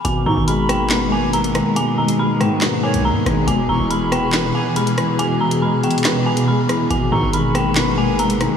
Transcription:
<<
  \new Staff \with { instrumentName = "Flute" } { \time 4/4 \key gis \minor \tempo 4 = 140 r8 cis'''8 b''4. gis''8 r4 | r2 r8 cis''8 r4 | r8 cis'''8 b''4. gis''8 r4 | r1 |
r8 cis'''8 b''4. gis''8 r4 | }
  \new Staff \with { instrumentName = "Synth bell" } { \time 4/4 \key gis \minor gis''8 ais''8 b''8 g''8 r8 gis''8 ais''4 | gis''8 ais''8 b''8 g''8 r8 gis''8 ais''4 | gis''8 ais''8 b''8 g''8 r8 gis''8 b''4 | gis''8 ais''8 b''8 g''8 r8 gis''8 b''4 |
gis''8 ais''8 b''8 g''8 r8 gis''8 ais''4 | }
  \new Staff \with { instrumentName = "Ambient pad" } { \clef bass \time 4/4 \key gis \minor << { <b, gis'>1~ | <b, gis'>1~ | <b, gis'>1~ | <b, gis'>1~ |
<b, gis'>1 | } \\ { gis1~ | gis1 | e1~ | e1 |
gis1 | } >> }
  \new Staff \with { instrumentName = "Grand piano" } { \clef bass \time 4/4 \key gis \minor b,8 dis8 gis8 ais8 b8 ais8 gis8 dis8 | b,8 dis8 gis8 ais8 b8 ais8 gis8 dis8 | b,8 e8 gis8 b8 b'8 b8 gis8 e8 | b,8 e8 gis8 b8 b'8 b8 gis8 e8 |
b,8 dis8 gis8 ais8 b8 ais8 gis8 dis8 | }
  \new Staff \with { instrumentName = "808-style bass" } { \clef bass \time 4/4 \key gis \minor gis,,8 gis,16 gis,,2. r16 | r4. gis,4~ gis,16 b,,16. gis,16. gis,,8 | e,,8 e,,16 e,,4.~ e,,16 r4. | r1 |
gis,,8 gis,16 gis,,2. r16 | }
  \new DrumStaff \with { instrumentName = "Drums" } \drummode { \time 4/4 hh4 hh8 <hh ss>8 <hc hh sn>4 hh16 hh16 <hh ss>8 | hh8. hh16 r8 <hh ss>8 <hc hh sn>8. hh16 r8 <hh ss>8 | hh4 hh8 <hh ss>8 <hc hh sn>4 hh16 hh16 <hh ss>8 | hh8. hh16 \tuplet 3/2 { r16 r16 r16 hh16 hh16 hh16 } <hc hh sn>8. hh16 r8 <hh ss>8 |
hh4 hh8 <hh ss>8 <hc hh sn>4 hh16 hh16 <hh ss>8 | }
>>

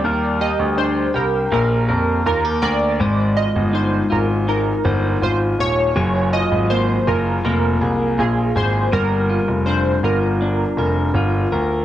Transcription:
<<
  \new Staff \with { instrumentName = "Synth keys" } { \time 4/4 \key ees \major \tempo 4 = 81 d''8 ees''8 c''8 bes'8 bes'4 bes'8 d''8~ | d''8 ees''8 c''8 bes'8 bes'4 c''8 des''8~ | des''8 ees''8 c''8 bes'8 bes'4 aes'8 c''8 | bes'4 c''8 bes'2 r8 | }
  \new Staff \with { instrumentName = "Clean electric guitar" } { \time 4/4 \key ees \major bes'8 g'8 d'8 g'8 bes8 bes'8 f'16 g'16 bes'8 | <aes c''>8 f'8 ees'8 f'8 ees'8 c''8 f'4 | <ges aes'>8 f'8 bes8 f'8 bes8 aes'8 f'8 aes'8 | <g bes'>8 f'8 d'8 f'8 d'8 bes'8 f'8 bes'8 | }
  \new Staff \with { instrumentName = "Grand piano" } { \clef bass \time 4/4 \key ees \major ees,8. d,8. c,8 bes,,8 f,8 ees,8 d,8 | aes,,8. g,,8. aes,,4 g,,8 aes,,8 ees,,8 | ges,,8. aes,,8. ges,,8 f,,8 c,8 bes,,8 aes,,8 | g,,8. f,,8. g,,4 f,,8 g,,8 d,8 | }
>>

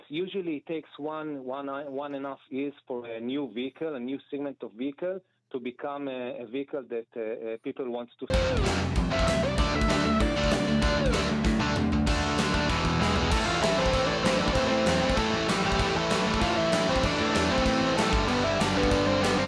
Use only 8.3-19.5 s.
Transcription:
<<
  \new Staff \with { instrumentName = "Lead electric guitar" } { \time 4/4 \key d \dorian \tempo 4 = 193 c''4 r4. e''8 e''8 d''8 | d''8 e''4. d''4 d''4~ | d''4 r2. | r2. <gis gis'>8 <gis gis'>8 |
\key a \minor <a a'>8 <f' f''>8 <e' e''>8 <c' c''>4 <d' d''>8 <c' c''>8 <d' d''>8 | <c' c''>8 <c' c''>4. <a a'>4 <g g'>8 <g g'>8~ | <g g'>8 <a a'>4. <f' f''>8 <e' e''>4 <c' c''>8 | <d' d''>4. <c' c''>4. <a a'>8 <a a'>8 |
<b b'>8 <e' e''>8 <d' d''>8 <b b'>4 <c' c''>8 <b b'>8 <c' c''>8 | }
  \new Staff \with { instrumentName = "Distorted electric guitar" } { \clef bass \time 4/4 \key d \dorian <f, c f>8 <f, c>8 <f, c f>8 <f, c>8 <f, c>8 <f, c f>8 <f, c>8 <f, c>8 | <d a d'>8 <d a>8 <d a d'>8 <d a>8 <d a>8 <d a d'>8 <d a>8 <d a>8 | <d a d'>8 <d a>8 <d a d'>8 <d a>8 <d a>8 <d a d'>8 <d a>8 <d a>8 | <d a d'>4 <d a d'>8 <d a d'>8 <e, b, e>4 <e, b, e>8 <e, b, e>8 |
\key a \minor <a, e a>4 <a, e a>8 <a, e a>8 <a, e a>4 <a, e a>8 <a, e a>8 | <a, e a>4 <a, e a>8 <a, e a>8 <a, e a>4 <a, e a>8 <a, e a>8 | <a, e a>4 <a, e a>8 <a, e a>8 <a, e a>4 <a, e a>8 <a, e a>8 | <a, e a>4 <a, e a>8 <a, e a>8 <a, e a>4 <a, e a>8 <g, d g>8 |
<g, d g>4 <g, d g>8 <g, d g>8 <g, d g>4 <g, d g>8 <g, d g>8 | }
  \new Staff \with { instrumentName = "Picked electric bass" } { \clef bass \time 4/4 \key d \dorian f,,8 f,,8 f,,8 f,,8 c,8 f,,8 d,8 c,8 | d,8 d,8 d,8 d,8 a,8 d,8 c8 d,8 | d,8 d,8 d,8 d,8 a,8 d,8 c8 d,8 | d,8 d,8 d,8 dis,8 e,,8 e,,8 e,,8 e,,8 |
\key a \minor a,,8 a,,8 a,,8 a,,8 a,,8 a,,8 a,,8 a,,8 | a,,8 a,8 e,8 a,,8 a,8 a,,8 a,,8 a,,8 | a,,8 a,,8 a,,8 a,,8 a,,8 a,,8 a,,8 a,,8 | a,,8 a,8 e,8 a,,8 a,8 a,,8 a,,8 g,,8 |
g,,8 g,,8 g,,8 g,,8 g,,8 g,,8 g,,8 g,,8 | }
  \new DrumStaff \with { instrumentName = "Drums" } \drummode { \time 4/4 <cymc bd>8. bd16 <cymc sn>4 <cymc bd>8. bd16 <cymc sn>4 | <cymc bd>8. bd16 <cymc sn>4 <cymc bd>8. bd16 <cymc sn>4 | <cymc bd>8. bd16 <cymc sn>4 <bd sn>8 tommh8 toml8 tomfh8 | <cymc bd>4 <cymc sn>8 bd8 <cymc bd>8 bd8 sn8 tomfh8 |
<cymc bd>4 <cymc sn>8. bd16 <cymc bd>4 <cymc sn>8. bd16 | <cymc bd>4 <cymc sn>8. bd16 <cymc bd>4 <cymc sn>8. bd16 | <cymc bd>4 <cymc sn>8. bd16 <cymc bd>4 <cymc sn>8. bd16 | <cymc bd>4 <cymc sn>8. bd16 <cymc bd>4 <cymc sn>8 bd8 |
cymc4 <cymc sn>8. bd16 <cymc bd>4 <cymc sn>4 | }
>>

